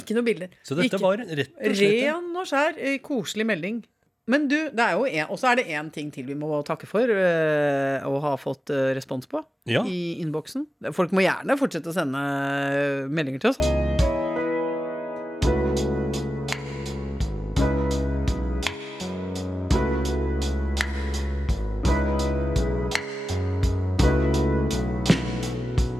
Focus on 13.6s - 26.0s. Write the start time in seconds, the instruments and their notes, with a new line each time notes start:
Already playing: analog synth bass C#2, grand piano E3 B3 D#4 G#4 D#5
13.62 closed hi-hat
13.99 grand piano E4 C#5, kick, closed hi-hat
14.36 grand piano E4 B4
15.41 analog synth bass C#2, grand piano C#3 A3 E4, kick, closed hi-hat
15.45 grand piano F#4 B4
15.77 closed hi-hat
16.14 closed hi-hat
16.48 closed hi-hat
16.52 finger snap
16.86 closed hi-hat
17.20 analog synth bass G#1, kick, closed hi-hat
17.56 analog synth bass C#2, grand piano C#3 G#3 D#4, kick, closed hi-hat
17.61 grand piano E4 B4
17.91 closed hi-hat
18.28 analog synth bass B1, kick, closed hi-hat
18.63 analog synth bass F#2, closed hi-hat
18.67 finger snap
19.00 analog synth bass F#2, closed hi-hat
19.35 closed hi-hat
19.70 analog synth bass C#2, grand piano C#3 A3 E4 F#4, kick, closed hi-hat
19.75 grand piano B4
20.05 closed hi-hat
20.42 closed hi-hat
20.77 closed hi-hat
20.81 finger snap
21.14 closed hi-hat
21.49 analog synth bass G#1, kick, closed hi-hat
21.83 analog synth bass C#2, grand piano C#3 G#3 D#4, kick, closed hi-hat
21.87 grand piano E4 B4
22.19 closed hi-hat
22.56 analog synth bass B1, kick, closed hi-hat
22.91 closed hi-hat
22.95 finger snap
23.29 analog synth bass F#2, closed hi-hat
23.63 kick, closed hi-hat
23.98 analog synth bass C#2, grand piano C#3 A3 D#4, kick, closed hi-hat
24.03 grand piano F#4 B4
24.08 grand piano E4
24.34 closed hi-hat
24.71 analog synth bass B1, closed hi-hat
25.06 closed hi-hat
25.10 snare
25.43 closed hi-hat
25.78 kick, closed hi-hat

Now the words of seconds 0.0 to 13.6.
ikke noe bilder. Så dette Ikke- var rett og slett en- Ren og skjær, eh, koselig melding. Men du, det er jo en, også er det én ting til vi må takke for eh, å ha fått eh, respons på Ja. i innboksen. Folk må gjerne fortsette å sende eh, meldinger til oss.